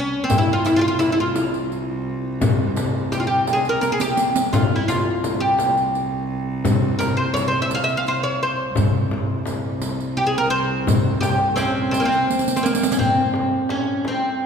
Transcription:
Already playing: cello C2
0.00 oud C#4
0.24 oud C4
0.30 cello C2, riq, frame drum, darbuka dum
0.38 oud E4
0.53 oud F4
0.65 oud E4, riq, darbuka tek, frame drum
0.76 oud F4 G4
0.81 oud F4
0.88 oud F4
0.99 oud E4, riq, darbuka tek, frame drum
1.12 oud E4
1.20 oud F4
1.36 riq, darbuka tek, frame drum
1.54 riq
1.72 riq, darbuka ka
2.07 darbuka ka
2.41 riq, frame drum, darbuka dum
2.76 riq, darbuka tek, frame drum
3.12 oud G4, riq, darbuka tek, frame drum
3.20 oud F4
3.27 oud G4
3.47 riq, darbuka tek, frame drum
3.53 oud G#4
3.65 riq, darbuka ka
3.69 oud A#4
3.81 oud A#4, riq, darbuka tek
3.92 oud G#4, darbuka ka
4.00 oud G4, riq, darbuka tek
4.09 darbuka ka
4.17 riq, darbuka tek
4.27 darbuka ka
4.35 riq, darbuka tek
4.44 darbuka ka
4.53 cello C2, oud F4, riq, darbuka dum, frame drum
4.76 oud E4
4.88 oud F4, riq, darbuka tek, frame drum
5.24 riq, darbuka tek, frame drum
5.40 oud G4
5.59 riq, darbuka tek, frame drum
5.77 riq
5.95 riq, darbuka ka
6.31 darbuka ka
6.65 riq, frame drum, darbuka dum
6.99 oud A#4, riq, darbuka tek, frame drum
7.17 oud C5
7.34 oud C#5, riq, darbuka tek, frame drum
7.48 oud C5
7.62 oud E5
7.70 riq, darbuka tek, frame drum
7.75 oud F5
7.84 oud E5
7.89 riq
7.97 oud F5
8.07 oud C5, riq, darbuka ka
8.23 oud C#5
8.43 oud C5
8.76 cello C2, riq, frame drum, darbuka dum
9.11 darbuka tek, frame drum
9.46 riq, darbuka tek, frame drum
9.82 riq, darbuka tek, frame drum
10.00 riq
10.17 oud G4, darbuka ka
10.27 oud G#4
10.38 oud A#4
10.50 oud C5
10.87 riq, frame drum, darbuka dum
11.21 oud G4, riq, darbuka tek, frame drum
11.56 oud C4 C#4, riq, frame drum
11.60 darbuka tek
11.91 oud C4, riq, frame drum
11.95 darbuka tek
12.00 oud A#3
12.05 oud C4
12.12 riq, darbuka ka
12.30 riq, darbuka tek
12.39 riq, darbuka ka
12.48 riq, darbuka tek
12.56 oud C4, riq, darbuka ka
12.63 oud A#3, riq, darbuka tek
12.73 riq, darbuka ka
12.83 riq, darbuka tek
12.92 oud C#4, riq, darbuka ka
12.98 oud C4, frame drum, darbuka dum
13.34 darbuka tek, frame drum
13.69 oud C#4, darbuka tek, frame drum
14.05 oud C4, darbuka tek, frame drum
14.25 darbuka ka

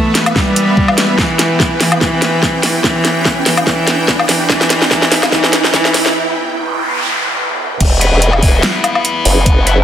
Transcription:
Already playing: supersaw synth E3 B3 B4 E5, cello A3, riser
0.15 snare, closed hi-hat
0.26 closed hi-hat, low woodblock
0.36 cello G3, kick, snare
0.56 closed hi-hat
0.77 kick
0.88 low woodblock
0.98 snare, closed hi-hat
1.18 cello E3, supersaw synth G5, kick, snare
1.39 snare, closed hi-hat
1.60 kick, snare
1.80 cello E3, snare, open hi-hat
1.92 closed hi-hat, low woodblock
2.01 cello E3, kick, snare
2.22 snare, closed hi-hat
2.43 kick, snare
2.63 cello E3, snare, open hi-hat
2.84 cello E3, kick, snare
3.05 snare, closed hi-hat
3.25 kick, snare
3.46 cello E3, snare, open hi-hat
3.57 closed hi-hat, low woodblock
3.67 cello E3, kick, snare
3.87 snare, closed hi-hat
4.08 kick, snare
4.19 low woodblock
4.29 cello E3, snare, open hi-hat
4.49 cello E3, kick, snare
4.61 snare
4.70 snare, closed hi-hat
4.82 snare
4.91 cello E3, kick, snare
5.02 snare
5.12 snare, open hi-hat
5.23 snare, closed hi-hat, low woodblock
5.32 cello E3, kick, snare
5.44 snare
5.53 snare, closed hi-hat
5.64 snare
5.74 cello E3, kick, snare
5.85 snare
5.94 snare, open hi-hat
6.06 snare
6.15 noise sweep
7.81 wobble bass E1, kick, closed hi-hat, crash
8.01 distorted electric guitar B3 E4 B4, closed hi-hat
8.13 wobble bass E1
8.22 closed hi-hat
8.33 low woodblock
8.43 kick, open hi-hat
8.54 wobble bass E1
8.63 snare, clap, closed hi-hat
8.84 closed hi-hat, low woodblock
8.95 low woodblock
9.05 closed hi-hat
9.25 wobble bass F#1, open hi-hat
9.46 kick, closed hi-hat
9.66 distorted electric guitar B3 E4 B4, closed hi-hat

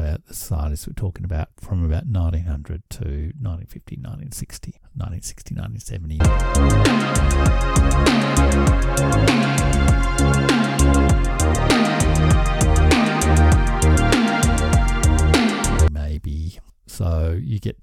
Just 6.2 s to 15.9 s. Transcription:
Already playing: analog synth pad C5
6.25 analog synth pad C#3 C#4 F4 D#5, kick, closed hi-hat
6.40 closed hi-hat
6.55 detuned saw bass C#2, closed hi-hat
6.70 detuned saw bass G#1, closed hi-hat
6.85 snare, closed hi-hat
7.00 closed hi-hat
7.15 detuned saw bass C#2, kick, closed hi-hat
7.31 detuned saw bass C#2, closed hi-hat
7.46 kick, closed hi-hat
7.61 closed hi-hat
7.76 detuned saw bass C#2, kick, closed hi-hat
7.91 detuned saw bass C#2, closed hi-hat
8.06 snare, closed hi-hat
8.22 closed hi-hat
8.37 detuned saw bass C#2, closed hi-hat
8.52 detuned saw bass C#2, closed hi-hat
8.67 analog synth pad F5, kick, closed hi-hat
8.82 closed hi-hat
8.97 detuned saw bass C#2, closed hi-hat
9.12 detuned saw bass G#1, closed hi-hat
9.28 snare, closed hi-hat
9.43 closed hi-hat
9.58 detuned saw bass C#2, kick, closed hi-hat
9.73 detuned saw bass C#2, closed hi-hat
9.88 kick, closed hi-hat
10.03 closed hi-hat
10.18 detuned saw bass C#2, closed hi-hat
10.34 detuned saw bass C#2, closed hi-hat
10.49 snare, closed hi-hat
10.64 closed hi-hat
10.79 detuned saw bass C#2, closed hi-hat
10.94 detuned saw bass C#2, closed hi-hat
11.09 analog synth pad D#3 A#3 G4 D#5, kick, closed hi-hat
11.25 closed hi-hat
11.40 detuned saw bass D#2, closed hi-hat
11.55 detuned saw bass D#1, closed hi-hat
11.70 snare, closed hi-hat
11.85 closed hi-hat
12.00 detuned saw bass D#2, kick, closed hi-hat
12.15 detuned saw bass D#2, closed hi-hat
12.31 kick, closed hi-hat
12.46 closed hi-hat
12.61 detuned saw bass D#2, kick, closed hi-hat
12.76 detuned saw bass D#2, closed hi-hat
12.91 snare, closed hi-hat
13.06 closed hi-hat
13.21 detuned saw bass D#2, closed hi-hat
13.37 detuned saw bass D#2, closed hi-hat
13.52 analog synth pad F5, kick, closed hi-hat
13.67 closed hi-hat
13.82 detuned saw bass D#2, closed hi-hat
13.97 detuned saw bass D#1, closed hi-hat
14.12 snare, closed hi-hat
14.28 closed hi-hat
14.43 detuned saw bass D#2, kick, closed hi-hat
14.58 detuned saw bass D#2, closed hi-hat
14.73 kick, closed hi-hat
14.88 closed hi-hat
15.03 detuned saw bass D#2, kick, closed hi-hat
15.19 detuned saw bass D#2, closed hi-hat
15.34 snare, closed hi-hat
15.49 closed hi-hat
15.64 detuned saw bass D#1, closed hi-hat
15.79 detuned saw bass D#2, closed hi-hat

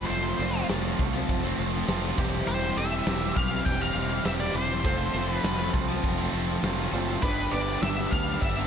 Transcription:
Already playing: distorted electric guitar F3 A3, tonewheel organ F3 C4 A4, overdriven electric guitar A3 C4 F4, upright piano C4 F4 A4
0.07 fingered electric bass F1, overdriven electric guitar F3 A3, lead electric guitar C5, ride, tambourine
0.12 overdriven electric guitar C4 F4
0.39 fingered electric bass F1, overdriven electric guitar F3 A3 C4 F4, upright piano C4 F4 A4 D5, ride, tambourine
0.55 overdriven electric guitar A3 C4 F4
0.69 fingered electric bass F1, overdriven electric guitar F3 A3 C4 F4, snare, ride, tambourine
0.84 overdriven electric guitar A3 C4 F4
0.99 fingered electric bass C2, overdriven electric guitar F3 A3 C4 F4, muted overdriven electric guitar stroke, kick, ride, tambourine
1.13 overdriven electric guitar A3 C4 F4, muted overdriven electric guitar stroke
1.29 fingered electric bass F1, kick, ride, tambourine
1.43 overdriven electric guitar A3 C4 F4
1.58 fingered electric bass F1, overdriven electric guitar F3 A3 C4 F4, upright piano F5, ride, tambourine
1.73 overdriven electric guitar A3 C4 F4, upright piano G5, muted overdriven electric guitar stroke
1.88 fingered electric bass F1, overdriven electric guitar F3 A3 C4 F4, upright piano A5, snare, ride, tambourine
2.03 overdriven electric guitar A3 C4 F4
2.18 fingered electric bass E1, tonewheel organ E3 C4 G4, overdriven electric guitar E3 G3 C4 G4, upright piano C4 E4 G4 C5 C6, kick, ride, tambourine
2.47 fingered electric bass E1, overdriven electric guitar E3 G3 C4 G4, lead electric guitar C5, ride, tambourine
2.77 fingered electric bass E1, overdriven electric guitar E3 G3 C4 G4, upright piano E3 C4 G4 A4, lead electric guitar E5, ride, tambourine
2.91 overdriven electric guitar G3 C4 G4
3.07 fingered electric bass E1, overdriven electric guitar E3 G3 C4 G4, snare, ride, tambourine
3.22 overdriven electric guitar G3 C4 G4
3.36 fingered electric bass B1, overdriven electric guitar E3 G3 C4 G4, lead electric guitar F5, muted overdriven electric guitar stroke, kick, ride, tambourine
3.51 overdriven electric guitar G3 C4 G4, muted overdriven electric guitar stroke
3.65 fingered electric bass E1, lead electric guitar G5, kick, ride, tambourine
3.81 overdriven electric guitar G3 C4 G4, lead electric guitar F5
3.95 fingered electric bass E1, overdriven electric guitar E3 G3 C4 G4, ride, tambourine
4.10 overdriven electric guitar G3 C4 G4, muted overdriven electric guitar stroke
4.25 fingered electric bass E1, overdriven electric guitar E3 G3 C4 G4, lead electric guitar E5, snare, ride, tambourine
4.40 overdriven electric guitar G3 C4 G4, lead electric guitar D5
4.54 fingered electric bass E1, overdriven electric guitar E3 G3 C4 G4, upright piano C4 E4 G4 C5, lead electric guitar C5, ride, tambourine
4.70 snare
4.84 fingered electric bass F1, overdriven electric guitar F3 A3 C4 F4, tonewheel organ F3 C4 A4, upright piano C4 F4 A4 C5, distorted electric guitar A4, kick, ride, tambourine
5.14 fingered electric bass F1, overdriven electric guitar F3 A3 C4 F4, upright piano C4 F4 A4 C5, ride, tambourine
5.30 overdriven electric guitar A3 C4 F4, lead electric guitar B4
5.44 fingered electric bass F1, overdriven electric guitar F3 A3 C4 F4, snare, ride, tambourine
5.58 overdriven electric guitar A3 C4 F4
5.73 fingered electric bass C2, overdriven electric guitar F3 A3 C4 F4, upright piano C6, muted overdriven electric guitar stroke, kick, ride, tambourine
5.89 overdriven electric guitar A3 C4 F4, muted overdriven electric guitar stroke
6.03 fingered electric bass F1, upright piano A5, kick, ride, tambourine
6.18 overdriven electric guitar A3 C4 F4, upright piano A5
6.33 fingered electric bass F1, overdriven electric guitar F3 A3 C4 F4, upright piano G5, ride, tambourine
6.48 overdriven electric guitar A3 C4 F4, muted overdriven electric guitar stroke
6.63 fingered electric bass F1, overdriven electric guitar F3 A3 C4 F4, upright piano F5, snare, ride, tambourine
6.78 overdriven electric guitar A3 C4 F4, upright piano F5
6.91 fingered electric bass F#1, overdriven electric guitar F3 A3, upright piano C4 F4 A4 C5 D5, distorted electric guitar F4 A4, ride, tambourine
6.95 overdriven electric guitar C4 F4
7.09 snare
7.22 fingered electric bass G1, distorted electric guitar G2 D3, overdriven electric guitar G3 B3 D4 G4, tonewheel organ G#3 D#4 C5, upright piano B3 D4 G4 B4, lead electric guitar B4, kick, tambourine, crash
7.42 tonewheel organ G3 D4 B4
7.51 fingered electric bass G1, overdriven electric guitar G3 B3 D4, upright piano B3 D4 G4 B4, lead electric guitar D5, ride
7.56 overdriven electric guitar G4
7.67 overdriven electric guitar B3 D4 G4
7.82 fingered electric bass G1, overdriven electric guitar G3 B3 D4 G4, lead electric guitar E5, snare, ride, tambourine
7.98 overdriven electric guitar B3 D4 G4
8.11 fingered electric bass D2, overdriven electric guitar G3 B3 D4 G4, lead electric guitar F5, muted overdriven electric guitar stroke, kick, ride, tambourine
8.28 overdriven electric guitar B3 D4 G4, muted overdriven electric guitar stroke
8.42 fingered electric bass G1, lead electric guitar E5, kick, ride, tambourine
8.57 overdriven electric guitar B3 D4 G4

